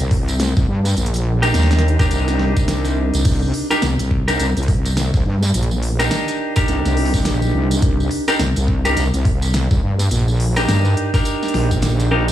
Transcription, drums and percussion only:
0.00 tambourine
0.11 kick, open hi-hat
0.28 closed hi-hat, tambourine
0.40 snare, closed hi-hat, tambourine
0.57 kick, snare, tambourine
0.85 snare, closed hi-hat, tambourine
0.97 closed hi-hat, tambourine
1.06 closed hi-hat
1.14 closed hi-hat, tambourine
1.16 closed hi-hat
1.43 closed hi-hat, tambourine
1.54 snare, closed hi-hat, tambourine
1.60 snare
1.63 snare
1.71 snare, closed hi-hat, tambourine
1.73 snare
1.79 snare, closed hi-hat
1.88 closed hi-hat
1.99 kick, closed hi-hat, tambourine
2.11 closed hi-hat, tambourine
2.28 snare, closed hi-hat, tambourine
2.39 snare
2.57 kick, closed hi-hat, tambourine
2.68 snare, closed hi-hat, tambourine
2.85 closed hi-hat, tambourine
3.14 closed hi-hat, tambourine
3.25 kick, closed hi-hat, crash, tambourine
3.42 tambourine
3.54 open hi-hat
3.71 closed hi-hat, tambourine
3.82 snare, closed hi-hat, tambourine
3.99 closed hi-hat, tambourine
4.11 kick
4.28 closed hi-hat, tambourine
4.39 closed hi-hat, tambourine
4.57 closed hi-hat, tambourine
4.63 closed hi-hat
4.68 kick, closed hi-hat, open hi-hat
4.77 closed hi-hat
4.85 closed hi-hat, tambourine
4.97 snare, closed hi-hat, tambourine
5.14 kick, snare, tambourine
5.17 snare
5.20 snare
5.23 snare
5.25 snare
5.30 snare
5.34 snare
5.38 snare
5.43 snare, closed hi-hat, tambourine
5.48 closed hi-hat
5.54 closed hi-hat, tambourine
5.63 closed hi-hat
5.71 tambourine
5.83 open hi-hat
6.00 closed hi-hat, tambourine
6.11 snare, closed hi-hat, tambourine
6.28 closed hi-hat, tambourine
6.56 kick, closed hi-hat, tambourine
6.68 closed hi-hat, tambourine
6.85 snare, closed hi-hat, tambourine
6.97 open hi-hat
7.05 open hi-hat
7.14 kick, closed hi-hat, open hi-hat, tambourine
7.20 open hi-hat
7.25 snare, closed hi-hat, tambourine
7.42 tambourine
7.71 closed hi-hat, tambourine
7.82 kick, closed hi-hat, tambourine
8.00 tambourine
8.11 open hi-hat
8.28 closed hi-hat, tambourine
8.39 snare, closed hi-hat, tambourine
8.56 closed hi-hat, tambourine
8.68 kick
8.85 closed hi-hat, tambourine
8.97 closed hi-hat, tambourine
9.14 closed hi-hat, tambourine
9.25 kick, open hi-hat
9.42 closed hi-hat, tambourine
9.54 snare, closed hi-hat, tambourine
9.71 kick, snare, tambourine
9.99 snare, closed hi-hat, tambourine
10.11 closed hi-hat, tambourine
10.28 tambourine
10.40 open hi-hat
10.56 closed hi-hat, tambourine
10.69 snare, closed hi-hat, tambourine
10.85 tambourine
10.97 closed hi-hat
11.14 kick, closed hi-hat, tambourine
11.25 closed hi-hat, tambourine
11.43 snare, tambourine
11.48 closed hi-hat
11.54 snare, open hi-hat
11.71 kick, closed hi-hat, tambourine
11.82 snare, closed hi-hat, tambourine
12.00 closed hi-hat, tambourine
12.28 closed hi-hat, tambourine

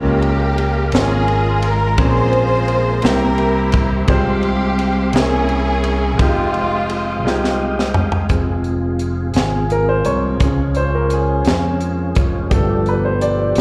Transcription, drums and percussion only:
0.22 ride
0.58 ride
0.92 snare, ride
1.28 ride
1.62 ride
1.98 kick, ride
2.33 ride
2.68 ride
3.02 snare, ride
3.38 ride
3.72 kick, ride
4.08 kick, ride
4.43 ride
4.79 ride
5.13 snare, ride
5.49 ride
5.84 ride
6.19 kick, ride
6.54 ride
6.90 ride
7.27 snare
7.44 snare
7.79 snare
7.94 floor tom
8.12 floor tom
8.29 kick, closed hi-hat
8.64 closed hi-hat
8.99 closed hi-hat
9.34 snare, closed hi-hat
9.70 closed hi-hat
10.05 closed hi-hat
10.40 kick, closed hi-hat
10.75 closed hi-hat
11.10 closed hi-hat
11.45 snare, closed hi-hat
11.80 closed hi-hat
12.15 kick, closed hi-hat
12.51 kick, closed hi-hat
12.86 closed hi-hat
13.21 closed hi-hat
13.55 closed hi-hat

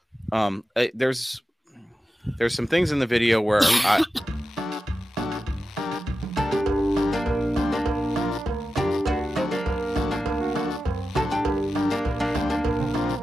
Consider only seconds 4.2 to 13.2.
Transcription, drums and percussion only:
4.27 bombo low, high timbale, long guiro
4.57 bombo rim, high conga, high timbale, short guiro
4.72 high timbale, short guiro
4.87 bombo low, high timbale, long guiro
5.17 bombo rim, high conga, high timbale, low timbale, short guiro
5.32 high timbale, short guiro
5.47 bombo low, high timbale, long guiro
5.77 bombo rim, high conga, high timbale, short guiro
5.92 high conga, high timbale, short guiro
6.06 bombo low, high conga, high timbale, long guiro
6.23 high conga
6.36 bombo low, bombo rim, low conga, high timbale, short guiro
6.51 low conga, high timbale, short guiro
6.66 bombo low, cowbell, long guiro
6.97 bombo rim, cowbell, high conga, short guiro
7.12 high conga, short guiro
7.26 bombo low, cowbell, long guiro
7.56 bombo low, bombo rim, cowbell, high conga, short guiro
7.72 short guiro
7.86 bombo low, cowbell, long guiro
8.16 bombo rim, cowbell, high conga, short guiro
8.32 short guiro
8.46 bombo low, cowbell, long guiro
8.75 bombo rim, cowbell, high conga, low conga, short guiro
8.91 short guiro
9.06 bombo low, cowbell, long guiro
9.36 bombo rim, cowbell, high conga, short guiro
9.51 high conga, short guiro
9.66 bombo low, cowbell, long guiro
9.96 bombo low, bombo rim, cowbell, high conga, short guiro
10.11 short guiro
10.26 bombo low, cowbell, long guiro
10.56 bombo rim, cowbell, high conga, short guiro
10.70 short guiro
10.85 bombo low, cowbell, long guiro
11.15 bombo low, bombo rim, cowbell, high conga, low conga, short guiro
11.30 short guiro
11.45 bombo low, cowbell, long guiro
11.75 bombo rim, cowbell, high conga, short guiro
11.90 short guiro
12.05 bombo low, cowbell, long guiro
12.21 bombo rim
12.35 bombo low, bombo rim, cowbell, high conga, short guiro
12.50 short guiro
12.64 bombo low, cowbell, long guiro
12.80 low conga
12.94 bombo rim, cowbell, high conga, short guiro
13.09 high conga, short guiro

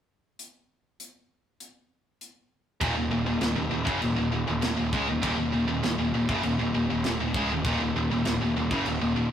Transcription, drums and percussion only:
0.39 closed hi-hat
1.00 closed hi-hat
1.60 closed hi-hat
2.21 closed hi-hat
2.81 kick, china
3.41 snare, china
3.87 kick
4.02 china
4.62 snare, china
4.93 kick
5.23 kick, china
5.83 snare, china
6.29 kick
6.43 china
7.04 snare, china
7.34 kick
7.65 kick, china
8.25 snare, china
8.71 kick
8.86 china

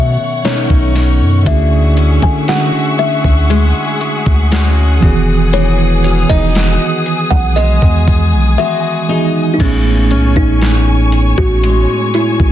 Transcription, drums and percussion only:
0.45 snare, closed hi-hat
0.70 kick
0.96 open hi-hat
1.46 kick, closed hi-hat
1.97 closed hi-hat
2.22 kick
2.48 snare, closed hi-hat
2.99 closed hi-hat
3.24 kick
3.51 closed hi-hat
4.01 closed hi-hat
4.26 kick
4.52 snare, closed hi-hat
5.03 kick
5.54 closed hi-hat
6.04 closed hi-hat
6.30 kick
6.55 snare, closed hi-hat
7.06 closed hi-hat
7.31 kick
7.57 closed hi-hat
7.82 kick
8.08 kick, closed hi-hat
9.60 kick, closed hi-hat, crash
10.11 closed hi-hat
10.36 kick
10.62 snare, closed hi-hat
11.12 closed hi-hat
11.38 kick
11.64 closed hi-hat
12.14 closed hi-hat
12.40 kick

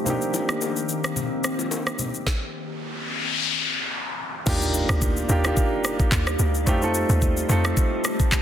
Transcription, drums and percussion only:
0.06 low conga, shaker
0.22 shaker
0.34 low bongo, shaker
0.49 cross-stick, shaker
0.61 high bongo, shaker
0.76 shaker
0.89 shaker
1.04 cross-stick, shaker
1.16 low conga, shaker
1.44 cross-stick, shaker
1.59 low bongo, shaker
1.71 high bongo, shaker
1.87 cross-stick, shaker
1.99 low conga, shaker
2.14 shaker
2.27 kick, snare
4.47 kick, crash, shaker
4.62 shaker
4.74 shaker
4.89 cross-stick, shaker
5.02 kick, shaker
5.17 shaker
5.29 shaker
5.44 cross-stick, shaker
5.57 kick, shaker
5.84 cross-stick, shaker
6.00 kick, shaker
6.12 kick, clap, shaker
6.27 cross-stick, shaker
6.39 shaker
6.55 shaker
6.67 kick, shaker
6.82 shaker
6.94 shaker
7.09 shaker
7.22 kick, shaker
7.37 shaker
7.49 shaker
7.65 cross-stick, shaker
7.77 kick, shaker
8.04 cross-stick, shaker
8.20 kick, shaker
8.32 kick, clap, shaker

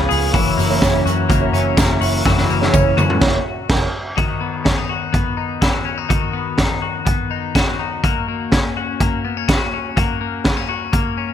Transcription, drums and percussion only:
0.10 hi-hat pedal, open hi-hat, tambourine
0.34 kick, hi-hat pedal, open hi-hat, tambourine
0.58 hi-hat pedal, open hi-hat, tambourine
0.81 kick, snare, hi-hat pedal, open hi-hat, tambourine
1.06 hi-hat pedal, open hi-hat, tambourine
1.30 kick, hi-hat pedal, open hi-hat, tambourine
1.54 hi-hat pedal, open hi-hat, tambourine
1.77 kick, snare, hi-hat pedal, open hi-hat, tambourine
2.02 hi-hat pedal, open hi-hat, tambourine
2.26 kick, snare, tambourine
2.38 snare
2.50 tambourine
2.62 snare
2.74 kick, high tom, tambourine
2.98 high tom, tambourine
3.10 mid tom
3.21 kick, snare, crash
3.69 kick, snare, crash
4.18 kick, closed hi-hat
4.65 kick, snare, closed hi-hat
5.14 kick, closed hi-hat
5.62 kick, snare, closed hi-hat
6.10 kick, closed hi-hat
6.58 kick, snare, closed hi-hat
7.06 kick, closed hi-hat
7.55 kick, snare, closed hi-hat
8.04 kick, closed hi-hat
8.52 kick, snare, closed hi-hat
9.00 kick, closed hi-hat
9.49 kick, snare, closed hi-hat
9.97 kick, closed hi-hat
10.44 kick, snare, closed hi-hat
10.93 kick, closed hi-hat

